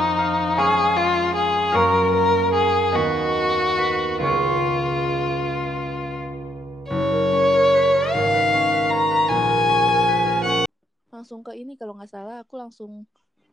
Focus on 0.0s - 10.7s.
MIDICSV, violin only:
0, 0, Header, 1, 2, 480
1, 0, Start_track
1, 0, Key_signature, 6, "major"
1, 0, Tempo, 772201
1, 1083, Time_signature, 6, 3, 24, 8
1, 1572, Tempo, 858369
1, 2532, Tempo, 884956
1, 3972, Tempo, 821918
1, 4452, Tempo, 781250
1, 6255, End_track
2, 0, Start_track
2, 0, Title_t, "Violin"
2, 0, Program_c, 0, 40
2, 0, Note_on_c, 0, 63, 63
2, 368, Note_on_c, 0, 68, 54
2, 378, Note_off_c, 0, 63, 0
2, 604, Note_on_c, 0, 65, 52
2, 614, Note_off_c, 0, 68, 0
2, 840, Note_off_c, 0, 65, 0
2, 844, Note_on_c, 0, 68, 49
2, 1094, Note_on_c, 0, 70, 56
2, 1103, Note_off_c, 0, 68, 0
2, 1327, Note_off_c, 0, 70, 0
2, 1330, Note_on_c, 0, 70, 55
2, 1572, Note_off_c, 0, 70, 0
2, 1579, Note_on_c, 0, 68, 55
2, 1811, Note_on_c, 0, 66, 53
2, 1819, Note_off_c, 0, 68, 0
2, 2529, Note_off_c, 0, 66, 0
2, 2533, Note_on_c, 0, 65, 43
2, 3594, Note_off_c, 0, 65, 0
2, 3971, Note_on_c, 0, 73, 64
2, 4694, Note_on_c, 0, 77, 63
2, 4703, Note_off_c, 0, 73, 0
2, 5177, Note_on_c, 0, 82, 56
2, 5187, Note_off_c, 0, 77, 0
2, 5415, Note_on_c, 0, 80, 65
2, 5424, Note_off_c, 0, 82, 0
2, 6122, Note_off_c, 0, 80, 0
2, 6125, Note_on_c, 0, 78, 74
2, 6255, Note_off_c, 0, 78, 0
2, 6255, End_track
0, 0, End_of_file